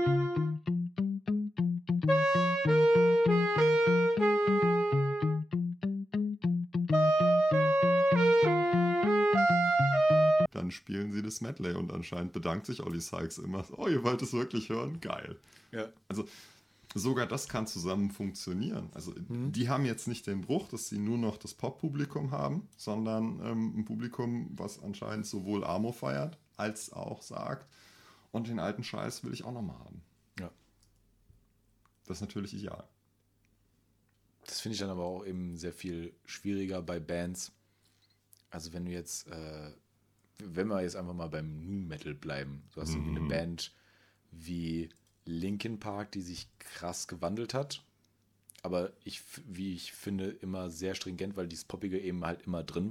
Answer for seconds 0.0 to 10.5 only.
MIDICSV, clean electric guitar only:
0, 0, Header, 1, 2, 480
1, 0, Start_track
1, 0, Tempo, 609137
1, 1601, Time_signature, 4, 2, 24, 8
1, 8241, End_track
2, 0, Start_track
2, 0, Title_t, "Clean electric guitar"
2, 0, Program_c, 0, 27
2, 49, Note_on_c, 0, 49, 63
2, 192, Note_off_c, 0, 49, 0
2, 286, Note_on_c, 0, 51, 64
2, 430, Note_off_c, 0, 51, 0
2, 530, Note_on_c, 0, 53, 70
2, 673, Note_off_c, 0, 53, 0
2, 772, Note_on_c, 0, 55, 71
2, 915, Note_off_c, 0, 55, 0
2, 1005, Note_on_c, 0, 56, 69
2, 1150, Note_off_c, 0, 56, 0
2, 1247, Note_on_c, 0, 53, 65
2, 1391, Note_off_c, 0, 53, 0
2, 1488, Note_on_c, 0, 53, 78
2, 1557, Note_off_c, 0, 53, 0
2, 1600, Note_on_c, 0, 51, 81
2, 1745, Note_off_c, 0, 51, 0
2, 1849, Note_on_c, 0, 53, 70
2, 1991, Note_off_c, 0, 53, 0
2, 2087, Note_on_c, 0, 51, 76
2, 2230, Note_off_c, 0, 51, 0
2, 2325, Note_on_c, 0, 53, 69
2, 2468, Note_off_c, 0, 53, 0
2, 2566, Note_on_c, 0, 53, 96
2, 2709, Note_off_c, 0, 53, 0
2, 2804, Note_on_c, 0, 51, 65
2, 2948, Note_off_c, 0, 51, 0
2, 3047, Note_on_c, 0, 53, 82
2, 3190, Note_off_c, 0, 53, 0
2, 3285, Note_on_c, 0, 56, 75
2, 3428, Note_off_c, 0, 56, 0
2, 3524, Note_on_c, 0, 55, 78
2, 3597, Note_off_c, 0, 55, 0
2, 3642, Note_on_c, 0, 53, 60
2, 3787, Note_off_c, 0, 53, 0
2, 3878, Note_on_c, 0, 49, 63
2, 4024, Note_off_c, 0, 49, 0
2, 4114, Note_on_c, 0, 51, 69
2, 4261, Note_off_c, 0, 51, 0
2, 4355, Note_on_c, 0, 53, 62
2, 4502, Note_off_c, 0, 53, 0
2, 4594, Note_on_c, 0, 55, 66
2, 4741, Note_off_c, 0, 55, 0
2, 4835, Note_on_c, 0, 56, 67
2, 4982, Note_off_c, 0, 56, 0
2, 5072, Note_on_c, 0, 53, 70
2, 5220, Note_off_c, 0, 53, 0
2, 5314, Note_on_c, 0, 53, 72
2, 5387, Note_off_c, 0, 53, 0
2, 5433, Note_on_c, 0, 51, 88
2, 5580, Note_off_c, 0, 51, 0
2, 5674, Note_on_c, 0, 53, 75
2, 5820, Note_off_c, 0, 53, 0
2, 5920, Note_on_c, 0, 51, 72
2, 6065, Note_off_c, 0, 51, 0
2, 6166, Note_on_c, 0, 53, 64
2, 6309, Note_off_c, 0, 53, 0
2, 6396, Note_on_c, 0, 53, 93
2, 6542, Note_off_c, 0, 53, 0
2, 6637, Note_on_c, 0, 51, 72
2, 6783, Note_off_c, 0, 51, 0
2, 6879, Note_on_c, 0, 53, 86
2, 7024, Note_off_c, 0, 53, 0
2, 7115, Note_on_c, 0, 56, 75
2, 7262, Note_off_c, 0, 56, 0
2, 7353, Note_on_c, 0, 55, 82
2, 7429, Note_off_c, 0, 55, 0
2, 7482, Note_on_c, 0, 53, 70
2, 7627, Note_off_c, 0, 53, 0
2, 7716, Note_on_c, 0, 49, 61
2, 7863, Note_off_c, 0, 49, 0
2, 7958, Note_on_c, 0, 51, 65
2, 8105, Note_off_c, 0, 51, 0
2, 8194, Note_on_c, 0, 53, 62
2, 8241, Note_off_c, 0, 53, 0
2, 8241, End_track
0, 0, End_of_file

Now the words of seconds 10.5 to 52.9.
dann spielen sie das Medley und anscheinend bedankt sich Olli Sykes immer. Oh, ihr wollt es wirklich hören? Geil. Ja. Also sogar das kann zusammen funktionieren. Also die haben jetzt nicht den Bruch, dass sie nur noch das Pop-Publikum haben, sondern ähm, ein Publikum, was anscheinend sowohl Amo feiert, als auch sagt, und den alten Scheiß will ich auch nochmal haben. ja. Das ist natürlich ideal. Das finde ich dann aber auch eben sehr viel schwieriger bei Bands. Also wenn du jetzt, äh, wenn wir jetzt einfach mal beim Nu Metal bleiben, du hast irgendwie eine Band wie Linkin Park, die sich krass gewandelt hat, aber ich, wie ich finde, immer sehr stringent, weil dieses Poppige eben halt immer drin